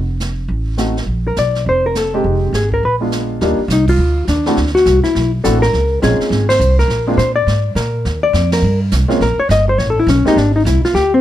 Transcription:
Already playing: F1
0.20 snare, hi-hat pedal
0.48 A1, brush sweep
0.77 A3 C4 D#4 F#4, snare, hi-hat pedal
0.97 snare
1.06 A#1, brush sweep
1.27 A#4
1.36 B1 D5, snare, hi-hat pedal
1.55 snare
1.66 F1 C5, brush sweep
1.86 A#4
1.95 A4, snare, hi-hat pedal
2.14 G#3 C4 D#4 G4
2.24 F1, brush sweep
2.53 G#1 G#4, snare, hi-hat pedal
2.72 A#4, kick
2.83 A#1 B4, brush sweep
3.01 G#3 B3 D4 F4
3.12 snare, hi-hat pedal
3.41 D#2 G3 A#3 D4 D#4 F4, brush sweep, snare
3.59 muted upright bass stroke
3.68 C2, snare, hi-hat pedal
3.73 D#4
3.88 F4, kick, crash
3.98 D2, brush sweep
4.28 D#2 D4, snare, hi-hat pedal
4.46 A3 C4 D4 E4 F#4, snare
4.57 D2, brush sweep, snare
4.67 snare
4.75 F#4, snare
4.86 C2, snare, hi-hat pedal
5.04 E4, snare
5.15 B1, brush sweep, snare
5.44 A1 A3 C4 D4 E4 F#4 A4, snare, hi-hat pedal
5.62 A#4, snare
5.73 C#2, brush sweep, snare
6.02 A#1 G#3 C4 C#4 D#4 F4 G#4, snare, hi-hat pedal
6.19 muted upright bass stroke, snare
6.30 G#1, brush sweep, snare
6.49 C5, snare, ride
6.60 C2, hi-hat pedal
6.79 A#4, snare
6.88 A#1, brush sweep, snare
7.07 G#3 A#3 C4 D4 F4
7.17 A#2 C5, snare, hi-hat pedal
7.36 D5
7.47 G#2, brush sweep, snare
7.75 A#2 A#4, snare, hi-hat pedal
8.05 D#2, brush sweep, snare
8.23 D5
8.33 F2, snare, hi-hat pedal
8.52 A#4, snare, ride
8.62 G2, brush sweep
8.92 C2, snare, hi-hat pedal
9.08 G#3 A#3 C4 C#4 F4, snare
9.20 A#1 A#4, brush sweep, snare
9.38 C#5, muted upright bass stroke
9.49 G1 D#5, snare, hi-hat pedal
9.69 C5
9.78 A1 C#5, brush sweep, snare
9.90 A4
9.99 E4
10.07 B1 C#4, snare, hi-hat pedal
10.25 G#3 A#3 C4 D#4 G4, muted upright bass stroke, snare
10.36 G#1 D4, brush sweep, snare
10.56 D#4
10.65 C2 E4, snare, hi-hat pedal
10.83 F4, muted upright bass stroke, snare
10.94 D2 G4, brush sweep, snare
11.14 C4

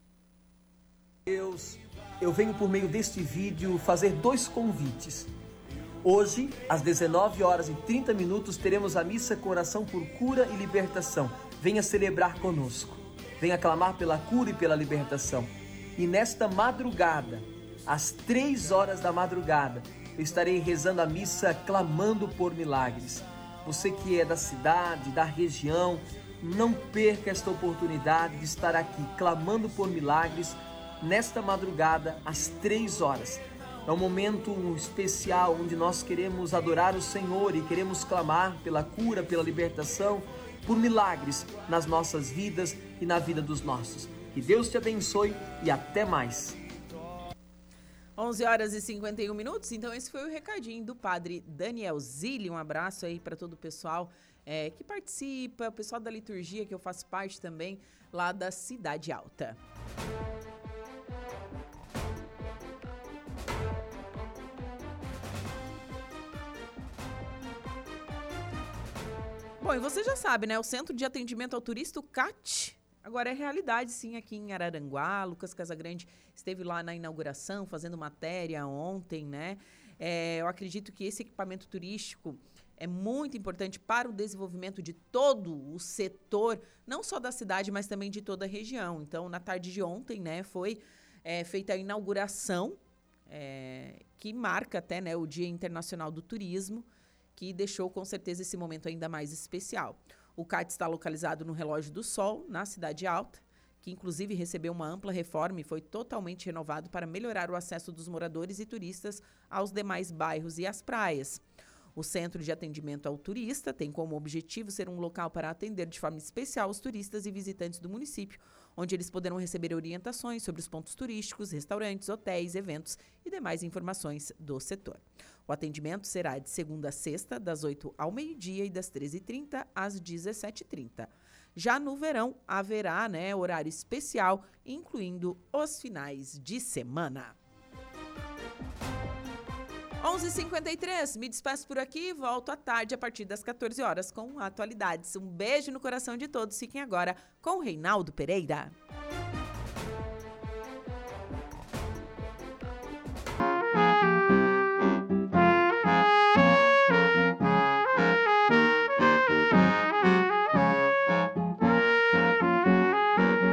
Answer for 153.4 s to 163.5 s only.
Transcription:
Already playing: C#3 F4
153.62 A#4
153.72 G#2 F3 A#3 F4
153.76 G#4
154.01 F3 A#3 F4 G4 G#4
154.25 C3 G3 E4
154.30 C4 G4
154.77 F#2 G3 C4
154.81 E4 G4
155.09 G3 C4 E4 G4
155.30 F2 C3 F3 G#3 C4 F4
155.72 A#4
155.83 G#2 F3 G#3 C4 F4 G#4
156.35 A#2 F3 C4 C#4 F4 C#5
156.88 F2 F3 C4 C#4 F4 A#4
157.14 F3 C4 C#4 F4
157.40 C#3 F3 G#3 C#4 F4
157.45 G#4
157.85 C5
157.93 G#2 F3 G#3
157.98 C#4 F4 A#4
158.26 G#4
158.46 D#3 D#4
158.50 A#3 G4 A#4
158.88 C#5
158.98 A#2 D#3 A#3 D#4 G4 C5
159.28 D#3 A#3 D#4 G4 A#4
159.49 G#2 D#3 F#3 G#3 C4 D#4 G#4
159.92 G#4
160.01 C3 F#3 G#3 C4 F#4
160.05 G#4
160.30 G#4
160.47 D#5
160.52 C#3 F3 G#3 F4 G#4
160.56 C#5
161.05 G#2 F3 G#3 F4 G#4
161.35 F3 G#3 F4 G#4
161.57 A#2 F3 A#3 A#4
161.62 C#4 F4
162.11 G#2 F3 A#3 C#4 F4
162.40 F3 A#3 C#4 F4
162.63 F#2 F#3 A#3 C#4 F#4 G#4
162.93 G#4
163.15 E2 F#3 A#3 C#4 G#4 A#4
163.40 F#3 A#3 C#4 G#4

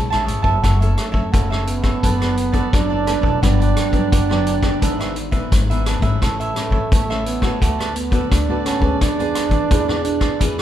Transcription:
Already playing: E3
0.10 A1 G#3 C#4 E4 C#5 E5 A5, cross-stick, closed hi-hat
0.26 G#1 G#4 C#5 E5 A5, closed hi-hat
0.42 F#1 C#5 E5 A5, kick
0.62 F#1 F#3 A3 C#4 E4 F#4 A4 C#5 E5, kick, cross-stick, closed hi-hat
0.80 C#4 E4 A4 C#5 E5, closed hi-hat
0.98 cross-stick, closed hi-hat
1.12 F#2 A4 C#5 E5, kick
1.32 F#1 C#3 C#4 E4 F#4 A4 C#5 E5, kick, closed hi-hat
1.50 A4 C#5 E5, cross-stick
1.67 B3, closed hi-hat
1.82 A4 C#5 E5, kick, cross-stick, closed hi-hat
2.02 F#1 F#3 B3 D4 A4 B4 D5, kick, closed hi-hat
2.20 A4 B4 D5, cross-stick, closed hi-hat
2.36 muted cavaquinho stroke, closed hi-hat
2.52 B3 D4 A4 B4 D5, kick, closed hi-hat
2.73 F#1 F#3 D4, kick, cross-stick, closed hi-hat
2.90 A4 B4 D5
3.06 B3 D4 A4 B4 D5, cross-stick, closed hi-hat
3.21 E1 A4 B4 D5, kick
3.42 G1 G2 F#3 B3 D4 F#4 G4 B4 D5, kick, cross-stick, closed hi-hat
3.60 G4 B4 D5, closed hi-hat
3.77 cross-stick, closed hi-hat
3.91 G2 F#3 B3 D4 G4 B4 D5, kick, closed hi-hat
4.11 F#1 D3 F#4 G4 B4 D5, kick, closed hi-hat
4.29 F#3 B3 D4 G4 B4 D5, cross-stick
4.47 closed hi-hat
4.62 E3 B3 D4 G4 B4 D5, kick, cross-stick, closed hi-hat
4.81 G#1 G#2 D4 G#4 B4 E5, kick, closed hi-hat
5.00 G#4 B4 E5, cross-stick, closed hi-hat
5.16 muted cavaquinho stroke, closed hi-hat
5.31 E3 B3 D4 G#4 B4 E5, kick, closed hi-hat
5.51 G#1 G#2, kick, cross-stick, closed hi-hat
5.70 E3 B3 D4 G#4 B4 E5, closed hi-hat
5.86 D4 G#4 B4 E5, cross-stick, closed hi-hat
6.00 G#1 E3 A3 C#4 B4 E5, kick, closed hi-hat
6.04 G#4
6.21 A1 A2 A3 E4 A4 C#5 E5, kick, cross-stick, closed hi-hat
6.40 A4 C#5 E5, closed hi-hat
6.55 E3 A3 C#4, cross-stick, closed hi-hat
6.70 A2 A4 C#5 E5, kick
6.91 A1 E3 E4 A4 C#5 E5, kick, closed hi-hat
7.10 E3 A3 C#4 A4 C#5 E5, cross-stick
7.26 B3, closed hi-hat
7.42 A3 B3 F#4 A4 C#5 E5, kick, cross-stick, closed hi-hat
7.61 D2 D3 A3 F#4 A4 B4 D5, kick, closed hi-hat
7.79 A4 B4 D5, cross-stick, closed hi-hat
7.95 B3, muted cavaquinho stroke, closed hi-hat
8.11 A3 B3 F#4 A4 B4 D5, kick, closed hi-hat
8.31 D2 A2 D4, kick, cross-stick, closed hi-hat
8.49 A3 B3 F#4 A4 B4 D5
8.65 C#4 F#4 A4 B4 D5, cross-stick, closed hi-hat
8.80 D2 B3 D4 G#4 B4 D5, kick
8.84 A4
9.01 E2 E3 D4 E4 G#4 B4 D5, kick, cross-stick, closed hi-hat
9.19 B3 D4 G#4 B4 D5, closed hi-hat
9.35 cross-stick, closed hi-hat
9.49 E3 B4 D5, kick, closed hi-hat
9.53 G#4
9.70 E2 B2 B3 D4 E4 G#4 B4 D5, kick, closed hi-hat
9.88 B3 D4 G#4 B4 D5, cross-stick
10.04 D4, closed hi-hat
10.20 G#4 B4 D5, kick, cross-stick, closed hi-hat
10.39 E2 E3 B3 D4 E4 G#4 B4 D5, kick, closed hi-hat

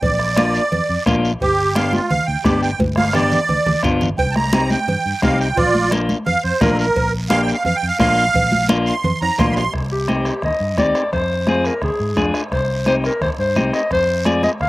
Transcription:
0.02 A#1 D5, bombo low, cowbell, high conga, low conga, long guiro
0.19 bombo rim
0.37 A#3 D4 F4, bombo rim, cowbell, high conga, short guiro
0.55 short guiro
0.72 F2, cowbell, high conga, low conga, long guiro
0.89 F2
1.06 A#1 A#3 D4 F4, bombo low, bombo rim, cowbell, high conga, low timbale, short guiro
1.25 short guiro
1.41 G1 G4, bombo low, cowbell, high conga, long guiro
1.75 B3 D4 G4 F5, bombo rim, cowbell, high conga, short guiro
1.93 F4, high conga, short guiro
2.09 D2 F5, cowbell, high conga, low conga, long guiro
2.26 D2 G5
2.44 G1 B3 D4 G4, bombo low, bombo rim, cowbell, high conga, short guiro
2.62 G5, short guiro
2.79 G1, bombo low, cowbell, high conga, long guiro
2.96 F5, bombo rim, high conga
3.13 B3 D4 G4 D5, bombo rim, cowbell, low conga, short guiro
3.31 low conga, short guiro
3.49 D2, cowbell, low conga, long guiro
3.66 D2, low conga
3.83 G1 B3 D4 F4, bombo low, bombo rim, cowbell, low timbale, short guiro
4.01 low conga, short guiro
4.18 C2 G5, bombo low, cowbell, high conga, long guiro
4.31 A5
4.36 A#5, bombo rim, high conga
4.53 C4 D#4 G4, bombo rim, cowbell, high conga, short guiro
4.70 G5, high conga, short guiro
4.88 G2, cowbell, high conga, low conga, long guiro
5.06 G2
5.22 C2 C4 D#4 G4 F5, bombo low, bombo rim, cowbell, high conga, short guiro
5.41 G5, short guiro
5.56 A#1 F4 D5, bombo low, cowbell, high conga, low conga, long guiro
5.75 high conga
5.91 A#3 D4 F4, bombo rim, cowbell, high conga, short guiro
6.09 high conga, short guiro
6.26 F2 F5, cowbell, high conga, low conga, long guiro
6.44 F2 C5
6.61 A#1 A#3 D4 F4 A#4, bombo low, bombo rim, cowbell, high conga, low conga, low timbale, short guiro
6.75 A4
6.79 A#4, short guiro
6.96 A#1, bombo low, cowbell, high conga, long guiro
7.29 A#3 D4 G4 F5, bombo rim, cowbell, high conga, short guiro
7.42 G5
7.48 short guiro
7.54 F5
7.65 F2 F5, cowbell, high conga, low conga, long guiro
7.76 G5
7.83 F2
7.88 F5
7.99 A#1 A#3 D4 F4 F5, bombo low, bombo rim, cowbell, high conga, low timbale, short guiro
8.17 short guiro
8.34 A#1, bombo low, cowbell, high conga, low conga, long guiro
8.52 high conga
8.69 A#3 D4 F4, bombo rim, cowbell, high conga, short guiro
8.86 C6, short guiro
9.04 F2, cowbell, high conga, low conga, long guiro
9.21 F2 A#5, high timbale
9.38 A#1 A#3 D4 F4 C6, bombo low, bombo rim, cowbell, high conga, low conga, low timbale, short guiro
9.52 B5
9.56 C6, low timbale, short guiro
9.73 C2, bombo low, bombo rim, long guiro
9.92 G4
10.08 C4 D#4 G4, bombo rim, high conga, short guiro
10.25 bombo rim, short guiro
10.42 D#2 D#5, bombo low, bombo rim, long guiro
10.60 G2
10.78 D#2 C4 D#4 G4 D5, bombo low, bombo rim, high conga, short guiro
10.95 bombo rim, short guiro
11.13 F2 C5, bombo low, bombo rim, long guiro
11.47 C4 F4 G#4 C5, bombo rim, high conga, short guiro
11.64 A#4, bombo rim, short guiro
11.82 D2 G#4, bombo low, bombo rim, long guiro
12.00 G#2
12.17 F2 D4 F4 G#4, bombo low, bombo rim, high conga, short guiro
12.34 bombo rim, short guiro
12.52 C2 C5, bombo low, bombo rim, long guiro
12.86 C4 D#4 G4 C5, bombo rim, high conga, short guiro
13.04 A#4, bombo rim, short guiro
13.21 D#2 C5, bombo low, bombo rim, long guiro
13.39 G2 C5
13.56 C2 C4 D#4 G4, bombo rim, high conga, short guiro
13.73 D#5, bombo rim, short guiro
13.91 F2 C5, bombo low, bombo rim, long guiro
14.25 C4 F4 G#4 D5, bombo rim, high conga, short guiro
14.43 D#5, bombo rim, high conga, short guiro
14.60 D2 F5, bombo low, bombo rim, long guiro

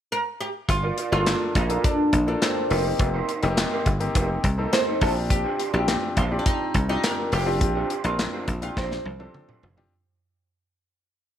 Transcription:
0.12 A#4
0.41 G4
0.68 G1 F4, muted clean electric guitar stroke, kick, closed hi-hat
0.83 F4 A#4 D5
0.97 F4 A#4 D5, closed hi-hat
1.12 G1 A#3 D4 F4 A4, muted clean electric guitar stroke
1.26 muted clean electric guitar stroke, snare, clap, closed hi-hat
1.40 muted clean electric guitar stroke
1.55 A#1 D#4 F4 A#4 D5, kick, closed hi-hat
1.69 A#3 D4 F4 A4 A#4 D5, closed hi-hat
1.84 D4, muted clean electric guitar stroke, kick, closed hi-hat
1.98 muted clean electric guitar stroke
2.13 A#1, kick, closed hi-hat
2.27 A#3 D4 F4 A4, muted clean electric guitar stroke
2.42 C4, snare, clap, closed hi-hat
2.56 muted clean electric guitar stroke
2.70 F1 A#3 C4 D#4 G4 A#4 C5, open hi-hat
2.85 muted clean electric guitar stroke
2.99 F1, kick, closed hi-hat
3.13 D#4 A#4 C5
3.28 D#4 A#4 C5, closed hi-hat
3.42 F1 A#3 C4 D#4 G4, muted clean electric guitar stroke, closed hi-hat
3.57 snare, clap, closed hi-hat
3.71 D#4 A#4 C5
3.86 G1, muted clean electric guitar stroke, kick, closed hi-hat
4.00 A#3 C4 D#4 G4, muted clean electric guitar stroke, closed hi-hat
4.14 F1 D#4 A#4 C5, kick, closed hi-hat
4.29 muted clean electric guitar stroke
4.43 C2, muted clean electric guitar stroke, kick, closed hi-hat
4.57 A#3 C4 D#4 A4 A#4 C5
4.72 C5, muted clean electric guitar stroke, snare, clap, closed hi-hat
4.87 D#4 A#4 C5
5.01 A#1 C4 D4 F4 G4 A4 C5, kick, open hi-hat
5.16 muted clean electric guitar stroke
5.30 G4, muted clean electric guitar stroke, kick, closed hi-hat
5.44 D4 G4 C5
5.58 D4 G4 C5, closed hi-hat
5.73 A#1 C4 D4 F4 G4, muted clean electric guitar stroke
5.87 muted clean electric guitar stroke, snare, clap, closed hi-hat
6.02 muted clean electric guitar stroke
6.16 A#1 D4 F4 G4 C5, kick, closed hi-hat
6.31 C4 D4 F4 G4 C5 D5
6.39 D4
6.45 D#4, muted clean electric guitar stroke, kick, closed hi-hat
6.60 muted clean electric guitar stroke
6.74 C2, kick, closed hi-hat
6.89 C4 D4 D#4 F4 G4, muted clean electric guitar stroke
7.04 A#4, snare, clap, closed hi-hat
7.18 muted clean electric guitar stroke
7.32 F1 D4 G4 C5, open hi-hat
7.46 C4 D4 F4 G4, muted clean electric guitar stroke
7.61 A#1, muted clean electric guitar stroke, kick, closed hi-hat
7.75 D4 G4 C5
7.90 D4 G4 C5, closed hi-hat
8.04 A#1 C4 D4 F4 A#4, muted clean electric guitar stroke, closed hi-hat
8.19 snare, clap, closed hi-hat
8.33 D4 G4 C5
8.47 A#1, muted clean electric guitar stroke, kick, closed hi-hat
8.62 C4 D4 F4 G4, muted clean electric guitar stroke, closed hi-hat
8.76 A#1 C4 D4 G4 C5, kick, snare
8.91 muted clean electric guitar stroke, snare
9.05 C2, muted clean electric guitar stroke, high tom
9.19 C4 D4 F4 G4 A4 C5, high tom
9.34 muted clean electric guitar stroke, mid tom
9.48 D4 G4 C5, mid tom
9.62 F1 D4 G4 C5, floor tom
9.77 C4 D4 F4 G4, muted clean electric guitar stroke, floor tom

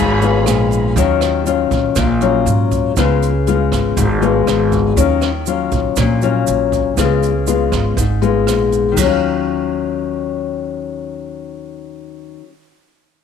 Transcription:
Already playing: G#1 G#2 G#3 B3 F4 G#4 C#5 F5 B5
0.21 G#3 B3 F4, closed hi-hat, shaker
0.46 A#1, cross-stick, closed hi-hat, shaker
0.71 closed hi-hat, shaker
0.96 D#2 D#3 F#3 C#4 F4, kick, closed hi-hat, shaker
1.21 cross-stick, closed hi-hat, shaker
1.46 F#3 C#4 F4, closed hi-hat, shaker
1.71 A#1, kick, closed hi-hat, shaker
1.96 A#1 A#2, kick, cross-stick, closed hi-hat, shaker
2.21 F#3 C#4 F4, closed hi-hat, shaker
2.46 G#2, closed hi-hat, shaker
2.72 kick, closed hi-hat, shaker
2.97 C#2 C#3 G#3 B3 F4, kick, cross-stick, closed hi-hat, shaker
3.22 closed hi-hat, shaker
3.47 G#3 B3 F4, closed hi-hat, shaker
3.72 G#1, kick, cross-stick, closed hi-hat, shaker
3.97 G#1 G#2, kick, closed hi-hat, shaker
4.21 G#3 B3 F4, closed hi-hat, shaker
4.47 G#1, cross-stick, closed hi-hat, shaker
4.72 kick, closed hi-hat, shaker
4.96 D#2 D#3 F#3 C#4 F4, kick, closed hi-hat, shaker
5.21 cross-stick, closed hi-hat, shaker
5.46 F#3 C#4 F4, closed hi-hat, shaker
5.72 A#1, kick, closed hi-hat, shaker
5.96 A#1 A#2, kick, cross-stick, closed hi-hat, shaker
6.22 F#3 C#4 F4, closed hi-hat, shaker
6.47 A#1, closed hi-hat, shaker
6.72 kick, closed hi-hat, shaker
6.97 C#2 C#3 G#3 B3 F4, kick, cross-stick, closed hi-hat, shaker
7.23 closed hi-hat, shaker
7.47 G#3 B3 F4, closed hi-hat, shaker
7.72 G#1, kick, cross-stick, closed hi-hat, shaker
7.97 G#1 G#2, kick, closed hi-hat, shaker
8.21 G#3 B3 F4, closed hi-hat, shaker
8.47 A#1, cross-stick, closed hi-hat, shaker
8.72 closed hi-hat, shaker
8.92 D#3
8.96 D#2 F#3, kick, crash, shaker
9.03 C#4
9.07 F4

